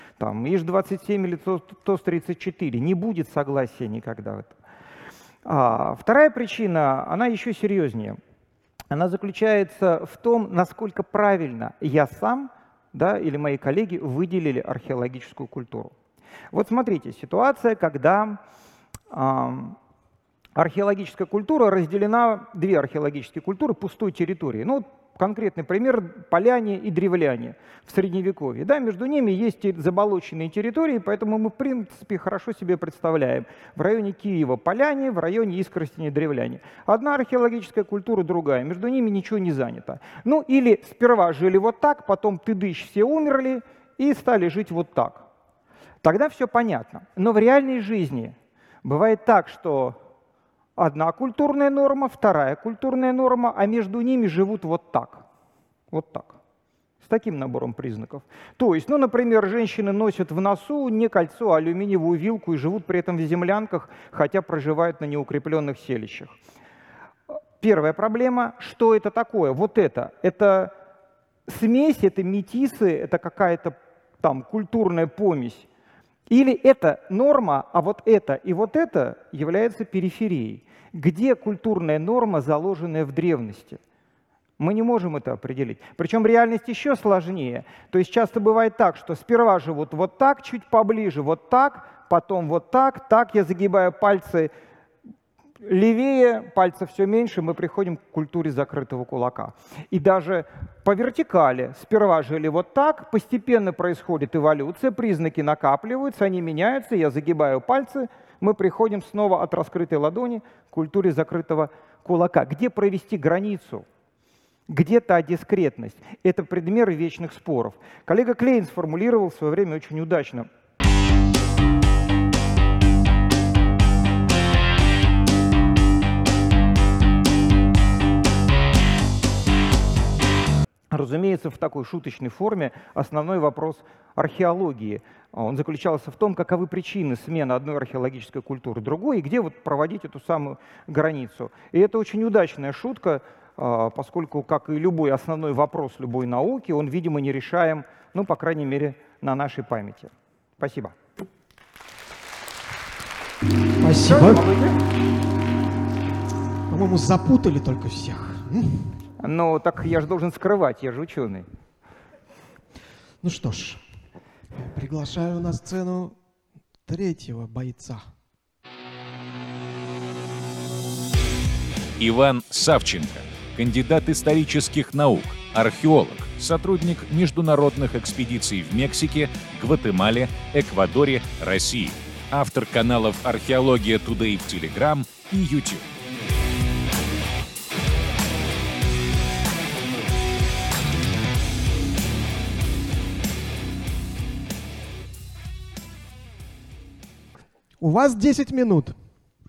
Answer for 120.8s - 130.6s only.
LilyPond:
<<
  \new Staff \with { instrumentName = "Overdriven electric guitar" } { \clef bass \time 4/4 \key f \mixolydian \tempo 4 = 122 <g d' g'>8 <g d'>8 <g d'>8 <g d'>8 <g d'>8 <g d'>8 <g d'>8 <g d'>8 | <g d'>8 <g d'>8 <g d'>8 <g d'>8 <g d'>8 <g d'>8 <f c' f'>8 <f c' f'>8 | <g d' g'>8 <g d'>8 <g d'>8 <g d'>8 <g d'>8 <g d'>8 <g d'>8 <g d'>8 | <g d'>8 <g d'>8 <g d'>8 <g d'>8 <g d'>8 <g d'>8 <g d'>8 <cis gis cis'>8 |
<g, d g>8 <g, d>8 <g, d>8 <g, d g>8 <g, d>8 <g, d>8 <g, d g>8 <g, d>8 | }
  \new Staff \with { instrumentName = "Picked electric bass" } { \clef bass \time 4/4 \key f \mixolydian g,,8 g,,8 g,,8 c,8 g,,8 g,,8 g,,8 g,,8 | g,,8 g,,8 g,,8 g,,8 g,,8 g,,8 f,,8 f,,8 | g,,8 g,,8 g,,8 c,8 g,,8 g,,8 g,,8 g,,8 | g,,8 g,,8 g,,8 g,,8 g,,8 g,,8 g,,8 cis,8 |
g,,8 g,,8 g,,8 g,8 g,,8 g,,8 g,,8 d,8 | }
  \new DrumStaff \with { instrumentName = "Drums" } \drummode { \time 4/4 <cymc bd>8 bd8 <hho sn>8 bd8 <hho bd>4 <hho sn>8 bd8 | <hho bd>8 bd8 <hho sn>8 bd8 <hho bd>4 <hho sn>8 bd8 | <hho bd>8 bd8 <hho sn>8 bd8 <hho bd>4 <hho sn>8 bd8 | <hho bd>8 bd8 <hho sn>8 bd8 <hho bd>4 <hho sn>8 bd8 |
<bd cymr sn>8 cymr8 <cymr sn>8 <bd cymr>8 <bd cymr sn>8 <bd cymr>8 <cymr sn>8 cymr8 | }
>>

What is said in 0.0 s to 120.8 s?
там, ИЖ-27 или ТОС-34. Не будет согласия никогда в этом. А, вторая причина, она еще серьезнее– она заключается в том, насколько правильно я сам да, или мои коллеги выделили археологическую культуру. Вот смотрите, ситуация, когда э, археологическая культура разделена, две археологические культуры пустой территории. Ну, конкретный пример– поляне и древляне в Средневековье. Да, между ними есть заболоченные территории, поэтому мы, в принципе, хорошо себе представляем. В районе Киева поляне, в районе Искоростени древляне. Одна археологическая культура, другая. Между ними ничего не занято. Ну, или сперва жили вот так, потом тыдыщ все умерли и стали жить вот так. Тогда все понятно. Но в реальной жизни бывает так, что одна культурная норма, вторая культурная норма, а между ними живут вот так. Вот так. С таким набором признаков. То есть, ну, например, женщины носят в носу не кольцо, а алюминиевую вилку и живут при этом в землянках, хотя проживают на неукрепленных селищах. Первая проблема, что это такое? Вот это. Это смесь, это метисы, это какая-то там культурная помесь. Или это норма, а вот это и вот это является периферией. Где культурная норма, заложенная в древности? Мы не можем это определить. Причем реальность еще сложнее. То есть часто бывает так, что сперва живут вот так, чуть поближе, вот так, потом вот так, так я загибаю пальцы левее, пальца все меньше, мы приходим к культуре закрытого кулака. И даже по вертикали сперва жили вот так, постепенно происходит эволюция, признаки накапливаются, они меняются, я загибаю пальцы– мы приходим снова от раскрытой ладони к культуре закрытого кулака. Где провести границу? Где та дискретность? Это предмет вечных споров. Коллега Клейн сформулировал в свое время очень удачно,